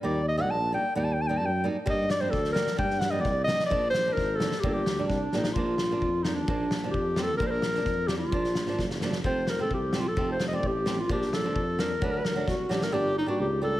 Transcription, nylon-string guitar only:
\new Staff \with { instrumentName = "Nylon-string guitar" } { \time 2/4 \key g \minor \tempo 4 = 130 <g bes ees'>8 r16 <g bes ees'>16 r8 <g bes ees'>16 r16 | <g bes ees'>8 r16 <g bes ees'>16 r8 <g bes ees'>16 r16 | <g bes d'>8 r16 <g bes d'>16 r8 <g bes d'>16 r16 | <g bes d'>8 r16 <g bes d'>16 r8 <g bes d'>16 r16 |
<f bes d'>8 r16 <f bes d'>16 r8 <f bes d'>16 r16 | <g bes d'>8 r16 <g bes d'>16 r8 <g bes d'>16 r16 | \key bes \major <f bes d'>8 r16 <f bes d'>16 r8 <f bes d'>16 r16 | <f bes d'>8 r16 <f bes d'>16 r8 <f bes c'>16 r16 |
<f bes d'>8 r16 <f bes d'>16 r8 <f bes d'>16 r16 | <f bes d'>8 r16 <f bes d'>16 r8 <f bes d'>16 r16 | <f a c'>8 r16 <f a c'>16 r8 <f a c'>16 r16 | <f a c'>8 r16 <f a c'>16 r8 <f a c'>16 r16 |
<f bes d'>8 r16 <f bes d'>16 r8 <f bes d'>16 r16 | <fis a d'>8 r16 <fis a d'>16 r8 <fis a d'>16 r16 | \key g \minor <g bes d'>8 r16 <g bes d'>16 r8 <g bes d'>16 r16 | }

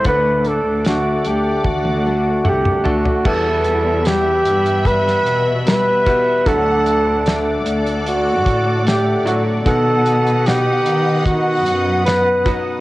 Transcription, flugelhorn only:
\new Staff \with { instrumentName = "Flugelhorn" } { \time 4/4 \key e \minor \tempo 4 = 75 b'8 a'8 fis'8 g'8 fis'4 g'8 fis'8 | a'4 g'4 b'4 b'4 | a'4. r8 fis'4 g'8 fis'8 | a'4 g'4 fis'4 b'8 r8 | }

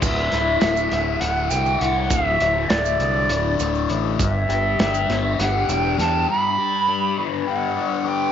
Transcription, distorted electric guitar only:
\new Staff \with { instrumentName = "Distorted electric guitar" } { \time 7/8 \key d \mixolydian \tempo 4 = 101 d,8 e'8 a8 d8 e'8 a8 e'8 | d,8 e'8 a8 d8 e'8 a8 e'8 | g,8 g'8 d'8 b8 g'8 d'8 g'8 | g,8 g'8 d'8 b8 g'8 d'8 g'8 | }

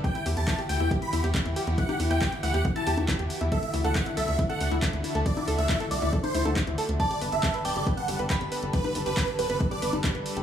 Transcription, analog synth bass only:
\new Staff \with { instrumentName = "Analog synth bass" } { \clef bass \time 4/4 \key g \major \tempo 4 = 138 r8 e,16 e,16 r8 d,16 e,16 r8 e,16 e,16 r16 e,16 r16 e,16 | r8 e,16 e,16 r8 d,16 e,16 r8 e,16 e,16 r16 e,16 r16 e,16 | r8 d,16 d,16 r8 c,16 d,16 r8 d,16 d,16 r16 d,16 r16 d,16 | r8 d,16 d,16 r8 c,16 d,16 r8 d,16 d,16 r16 d,16 r16 d,16 |
r8 g,,16 g,,16 r8 d,,16 g,,16 r8 g,,16 g,,16 r16 g,,16 r16 g,,16 | r8 g,,16 g,,16 r8 d,,16 g,,16 r8 g,,16 g,,16 r16 g,,16 r16 g,,16 | }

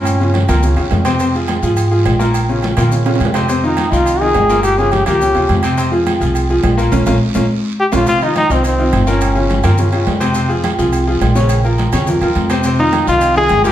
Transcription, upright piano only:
\new Staff \with { instrumentName = "Upright piano" } { \time 4/4 \key f \minor \tempo 4 = 210 <bes, bes bes'>8 <des des' f'>4 <bes, bes bes'>8 <des des' f'>8 <des des' f'>4 <c c' c''>8 | <c c' c''>8 <f f' aes'>4 <f f' aes'>4 <f f' aes'>4 <bes, bes bes'>8~ | <bes, bes bes'>8 <des des' f'>4 <bes, bes bes'>8 <des des' f'>8 <des des' f'>4 <c c' c''>8 | <c c' c''>8 <ees ees' f'>4 <ees ees' f'>4 <ees ees' f'>4 <bes, bes bes'>8~ |
<bes, bes bes'>8 <des des' f'>4 <bes, bes bes'>8 <des des' f'>8 <des des' f'>4 <c c' c''>8 | <c c' c''>8 <f f' aes'>4 <f f' aes'>4 <f f' aes'>4 <bes, bes bes'>8 | <bes des' f'>8 <bes des' f'>8 r8 <bes des' f'>8 r4. <bes des' f'>8 | <c c' c''>8 <ees ees' f'>4 <ees ees' f'>4 <ees ees' f'>4 <bes, bes bes'>8~ |
<bes, bes bes'>8 <des des' f'>4 <bes, bes bes'>8 <des des' f'>8 <des des' f'>4 <c c' c''>8 | <c c' c''>8 <f f' aes'>4 <f f' aes'>4 <f f' aes'>4 <des des' des''>8~ | <des des' des''>8 <f f' bes'>4 <des des' des''>8 <f f' bes'>8 <f f' bes'>4 <c c' c''>8 | <c c' c''>8 <ees ees' f'>4 <ees ees' f'>4 <ees ees' f'>4 <bes, bes bes'>8 | }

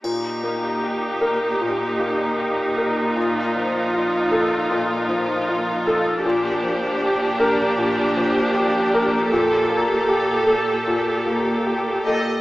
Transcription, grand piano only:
\new Staff \with { instrumentName = "Grand piano" } { \time 4/4 \key ees \lydian \tempo 4 = 78 bes,8 bes8 g'8 bes'8 bes,8 bes8 g'8 bes'8 | bes,8 f8 f'8 a'8 bes,8 f8 f'8 a'8 | bes,8 f8 g'8 bes'8 bes,8 f8 g'8 bes'8 | bes,8 bes8 g'8 a'8 bes,8 bes8 g'8 a'8 | }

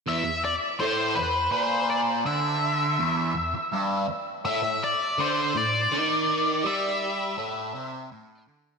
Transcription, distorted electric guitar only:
\new Staff \with { instrumentName = "Distorted electric guitar" } { \clef bass \time 6/8 \key a \dorian \tempo 4. = 55 e,16 e,8 r16 a,8 e,8 ais,4 | d4 e,8 e,16 r16 g,8 r8 | a,16 a,8 r16 d8 a,8 dis4 | g4 a,8 c8 a,8 d8 | }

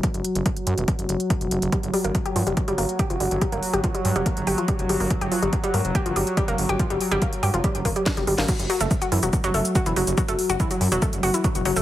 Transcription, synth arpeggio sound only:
\new Staff \with { instrumentName = "Synth arpeggio sound" } { \clef bass \time 4/4 \key g \lydian \tempo 4 = 142 r1 | g16 r16 g16 bes16 r16 g'16 eis16 g16 r16 g16 bes16 r16 g'16 eis16 g16 r16 | g16 bes16 r16 g'16 eis16 g16 r16 g16 bes16 r16 g'16 eis16 g16 r16 g16 bes16 | r16 g'16 eis16 g16 r16 g16 bes16 r16 g'16 eis16 g16 r16 g16 bes16 r16 g'16 |
eis16 g16 r16 g16 bes16 r16 g'16 eis16 g16 r16 bes16 g16 r16 g16 g16 bes16 | fis16 r16 fis16 a16 r16 fis'16 e16 fis16 r16 fis16 a16 r16 fis'16 e16 fis16 r16 | fis16 a16 r16 fis'16 e16 fis16 r16 fis16 a16 r16 fis'16 e16 fis16 r16 fis16 a16 | }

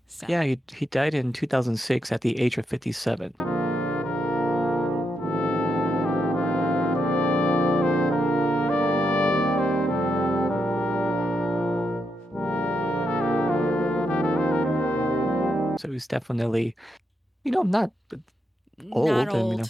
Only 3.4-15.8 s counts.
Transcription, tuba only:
\new Staff \with { instrumentName = "Tuba" } { \clef bass \time 3/4 \key bes \major \tempo 4 = 103 bes,,2. | a,,2. | bes,,2. | g,,4 ees,4 f,4 |
bes,,2~ bes,,8 r8 | bes,,2 d,4 | ees,2. | }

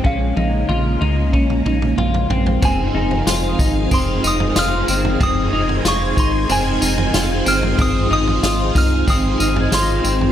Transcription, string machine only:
\new Staff \with { instrumentName = "String machine" } { \time 4/4 \key f \minor \tempo 4 = 93 << { bes1 | f''1 | aes''1 | f''1 | } \\ { <des aes>1 | <c' ees' aes'>1~ | <c' ees' aes'>1~ | <c' ees' aes'>1 | } >> }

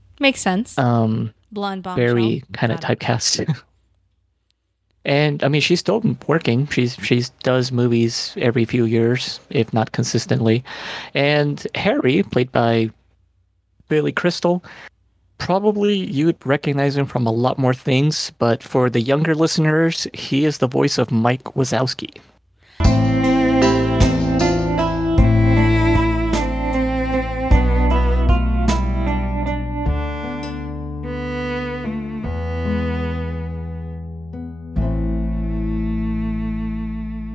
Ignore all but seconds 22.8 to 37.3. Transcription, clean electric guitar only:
\new Staff \with { instrumentName = "Clean electric guitar" } { \time 6/8 \key a \minor \tempo 4. = 51 c'8 c'8 e'8 c'8 d'8 e'8 | c'8 d'8 e'8 d'8 c'8 c'8 | d'8 e'8 f'8 e'8 d'8 d'8 | r2. |
r2. | r2. | }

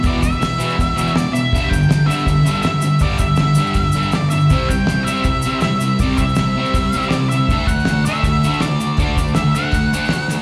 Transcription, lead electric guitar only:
\new Staff \with { instrumentName = "Lead electric guitar" } { \time 4/4 \key c \lydian \tempo 4 = 161 d''8 e''2~ e''8 d''8 e''8~ | e''8 g''4 e''4. e''4 | d''8 e''2~ e''8 d''8 e''8~ | e''8 g''4 e''4. e''4 |
d''8 e''2~ e''8 d''8 e''8~ | e''8 fis''4 e''4. d''4 | d''4 e''8 fis''2 r8 | }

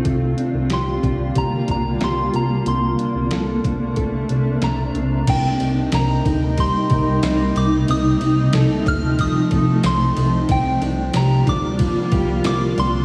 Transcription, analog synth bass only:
\new Staff \with { instrumentName = "Analog synth bass" } { \clef bass \time 4/4 \key c \dorian \tempo 4 = 92 c,8 r16 c,16 c,8 c,8 c,8 c,8 c,8 c,8 | c,8 r16 c,16 c,8 c,8 c,8 c,8 c,8 c,8 | c,8 c,8 c,8 d,8. r16 c,8 c,8 c,8 | c,8 c,8 c,8 d,8. r16 c,8 c,8 c,8 |
c,8 c,8 c,8 d,8. r16 c,8 c,8 c,8 | }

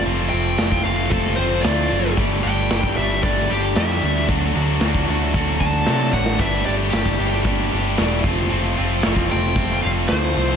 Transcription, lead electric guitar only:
\new Staff \with { instrumentName = "Lead electric guitar" } { \time 4/4 \key f \lydian \tempo 4 = 114 r8 g''4 f''8 a'8 c''8 d''4 | r8 g''4 e''8 d''8 g'8 e''4 | r2 r8 a''4 fis''8 | e''8 d''8 g'4 r2 |
r4. g''4 f''8 c''4 | }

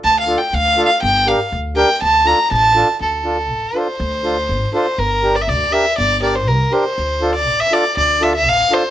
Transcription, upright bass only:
\new Staff \with { instrumentName = "Upright bass" } { \clef bass \time 2/4 \key d \minor \tempo 4 = 121 d,4 d,4 | g,,4 d,4 | d,4 a,,4 | d,4 a,,8 r8 |
d,4 gis,,8 r8 | g,,4 d,8 r8 | g,,4 c,8 r8 | d,4 a,,8 r8 |
d,4 a,,8 r8 | }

